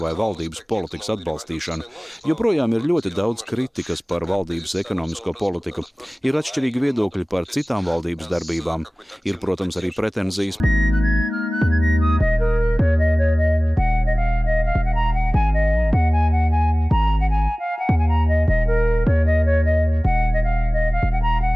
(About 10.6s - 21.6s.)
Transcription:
<<
  \new Staff \with { instrumentName = "Flute" } { \time 4/4 \key ees \minor \tempo 4 = 153 bes'''8. ges'''16 aes'''8. f'''8 ges'''8 aes'''16 bes'''8 ees'''8 | ees''8 bes'4 des''8 ees''8 des''8 ees''8 r8 | ges''8. ees''16 f''8. ees''8 f''8 ges''16 bes''8 ges''8 | aes''8 ees''4 ges''8 aes''8 ges''8 aes''8 r8 |
bes''8. ges''16 aes''8. f''8 ges''8 aes''16 bes''8 ees''8 | ees''8 bes'4 des''8 ees''8 des''8 ees''8 r8 | ges''8. ees''16 f''8. ees''8 f''8 ges''16 bes''8 ges''8 | }
  \new Staff \with { instrumentName = "Pipe organ" } { \time 4/4 \key ees \minor <aes bes ees'>1 | r1 | r1 | r1 |
r1 | r1 | r1 | }
  \new Staff \with { instrumentName = "808-style bass" } { \clef bass \time 4/4 \key ees \minor aes,,4. r4 ees,4. | ees,,4. ees,2~ ees,8 | ees,,2~ ees,,8 ees,,4. | aes,,4 bes,,16 aes,,16 ees,2~ ees,8 |
aes,,4. r4 ees,4. | ees,,4. ees,2~ ees,8 | ees,,2~ ees,,8 ees,,4. | }
>>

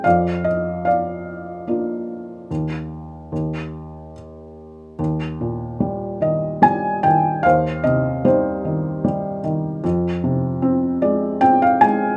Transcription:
<<
  \new Staff \with { instrumentName = "Felt piano" } { \time 3/4 \key ees \mixolydian \tempo 4 = 74 << { f''8 ees''8 f''2~ | f''2 r4 | \key ees \major r4. ees''8 aes''8 g''8 | f''8 ees''8 c''4. r8 |
r4. d''8 g''16 f''16 aes''8 | } \\ { d''4 d''2~ | d''2 r4 | r2. | c''4 ees'4. r8 |
r2. | } >> }
  \new Staff \with { instrumentName = "Felt piano" } { \clef bass \time 3/4 \key ees \mixolydian f,2 <bes d' f'>4 | ees,4 ees,2 | \key ees \major ees,8 bes,8 g8 ees8 g8 ees8 | ees,8 c8 g8 ees8 g8 ees8 |
f,8 c8 c'8 aes8 c'8 aes8 | }
>>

